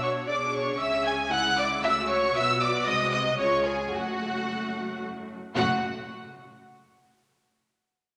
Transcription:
Already playing: B1 B2 D4 F#4
0.02 C#5 C#6
0.28 B1 B2 D4 G#4 D5 D6
0.53 C#5 C#6
0.78 C#2 C#3 C#4 G#4 E5 E6
1.05 G#5 G#6
1.31 G#3 E4 F#5 F#6
1.58 D5 D6
1.84 C#2 C#3 A3 F#4 E5 E6
2.09 C#5 C#6
2.35 B1 B2 B3 E5 E6
2.62 D5 D6
2.85 C2 C3 G#3 D#5 D#6
3.11 D#5 D#6
3.37 C#2 C#3 G#3 F4 C#5 C#6
3.65 G#4 G#5
3.91 F#1 F#2 A3 F#4 F#5
5.55 F#1 F#2 A3 F#4 F#5

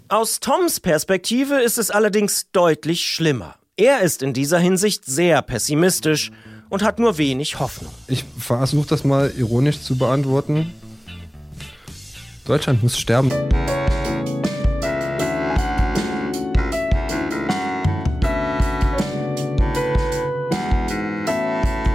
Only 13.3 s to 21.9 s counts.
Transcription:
Already playing: C#3 E3 A3 B3 C#4 G#4
13.31 E2 D5
13.51 E2, kick
13.68 C#5, closed hi-hat
13.87 kick, snare
14.04 C#3 E3 A3 B3 G#4, closed hi-hat
14.26 closed hi-hat
14.44 D5, snare, closed hi-hat
14.64 kick
14.82 C#2 E5, closed hi-hat
15.01 closed hi-hat
15.18 D2 E3 A3 C#4 D4 F#4 E5, closed hi-hat
15.50 G#5
15.56 F#5, kick, closed hi-hat
15.78 kick, closed hi-hat
15.94 E3 A3 C#4 D4 F4, snare, closed hi-hat
16.03 F#4
16.34 C#2, closed hi-hat
16.55 C#2, kick
16.72 E5, closed hi-hat
16.91 E2, kick
17.09 D2 E3 A3 C#4 D4 D#4, closed hi-hat
17.18 E4
17.30 C#2, closed hi-hat
17.48 F#2 F#5, snare
17.85 A2, mid tom
18.05 floor tom
18.22 B2 D3 A3 B3 C#4 F#4 E5, kick, closed hi-hat
18.60 kick, closed hi-hat
18.81 kick, closed hi-hat
18.93 C#5
18.98 C#3 D3 A3 B3 F#4 D5, snare, closed hi-hat
19.37 A2, closed hi-hat
19.58 A2, kick
19.75 B4, closed hi-hat
19.95 kick, snare
20.12 closed hi-hat
20.50 E2 E3 G#3 B3 D4 F#4 F#5, snare, closed hi-hat
20.71 kick
20.88 G#2, closed hi-hat
21.26 A2 E3 A3 B3 C#4 F#4 E5, closed hi-hat
21.63 kick, closed hi-hat
21.84 kick, closed hi-hat

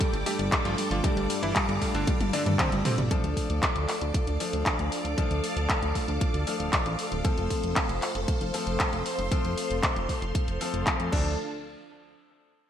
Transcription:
Already playing: G2 G3 A3 D4 A4 D5 G5 D6
0.00 G3, kick, closed hi-hat
0.13 G1 G3, closed hi-hat
0.26 G2 G3 A3 D4 G4 A4, open hi-hat
0.39 G1 G3, closed hi-hat
0.52 G3, kick, clap, closed hi-hat
0.65 G1 F3 F4, closed hi-hat
0.78 G3, open hi-hat
0.91 G1 F3 F4, closed hi-hat
1.04 G2 G3 A3 D4 A4 F5, kick, closed hi-hat
1.17 G1 G3, closed hi-hat
1.30 G3, open hi-hat
1.43 G1 E3 E4, closed hi-hat
1.56 G3, kick, clap, closed hi-hat
1.68 G1 G3, closed hi-hat
1.81 G3, kick, open hi-hat
1.94 G1 D3 D4, closed hi-hat
2.07 G3, kick, closed hi-hat, high tom
2.20 G1 G3, closed hi-hat, high tom
2.33 G2 D3 G3 A3 D4 A4, open hi-hat
2.46 G2 G3, closed hi-hat, mid tom
2.59 C3 C4, kick, clap, closed hi-hat, mid tom
2.72 G1 G3, closed hi-hat
2.85 C3 C4, mid tom, open hi-hat
2.98 G1 G3, closed hi-hat, mid tom
3.10 F3 A3 D4 A4 D5 F5 D6, kick, closed hi-hat
3.24 D2, closed hi-hat
3.37 kick, open hi-hat
3.50 D2, closed hi-hat
3.63 kick, clap, closed hi-hat
3.76 D2, closed hi-hat
3.89 clap, open hi-hat
4.01 D2, closed hi-hat
4.14 kick, closed hi-hat
4.27 D2, closed hi-hat
4.40 F3 A3 D4 A4, open hi-hat
4.53 D2, closed hi-hat
4.66 kick, clap, closed hi-hat
4.79 D2, closed hi-hat
4.92 open hi-hat
5.05 D2, closed hi-hat
5.18 F3 A3 D4 A4, kick, closed hi-hat
5.31 D2, closed hi-hat
5.44 open hi-hat
5.56 D2, closed hi-hat
5.69 kick, clap, closed hi-hat
5.82 D2, closed hi-hat
5.95 kick, open hi-hat
6.08 D2, closed hi-hat
6.21 kick, closed hi-hat
6.34 D2, closed hi-hat
6.47 F3 A3 D4 A4, open hi-hat
6.60 D1, closed hi-hat
6.73 kick, clap, closed hi-hat
6.86 A1, closed hi-hat
6.99 open hi-hat
7.11 D1, closed hi-hat
7.25 F3 A3 C4 A4 C5 C6, kick, closed hi-hat
7.38 F1, closed hi-hat
7.50 kick, open hi-hat
7.63 F1, closed hi-hat
7.76 kick, clap, closed hi-hat
7.89 F1, closed hi-hat
8.02 clap, open hi-hat
8.15 F1, closed hi-hat
8.28 kick, closed hi-hat
8.41 F1, closed hi-hat
8.54 F3 A3 C4 A4, open hi-hat
8.67 F1, closed hi-hat
8.80 kick, clap, closed hi-hat
8.93 F1, closed hi-hat
9.06 open hi-hat
9.18 F1, closed hi-hat
9.31 F3 A3 C4 A4, kick, closed hi-hat
9.44 F1, closed hi-hat
9.58 open hi-hat
9.70 F1, closed hi-hat
9.83 kick, clap, closed hi-hat
9.96 F1, closed hi-hat
10.09 kick, open hi-hat
10.22 F1, closed hi-hat
10.35 kick, closed hi-hat
10.48 F1, closed hi-hat
10.61 F3 A3 C4 A4, open hi-hat
10.74 F1, closed hi-hat
10.87 kick, clap, closed hi-hat
10.99 F2, closed hi-hat
11.12 D2 F3 A3 D4 A4 F5 A5, kick, crash

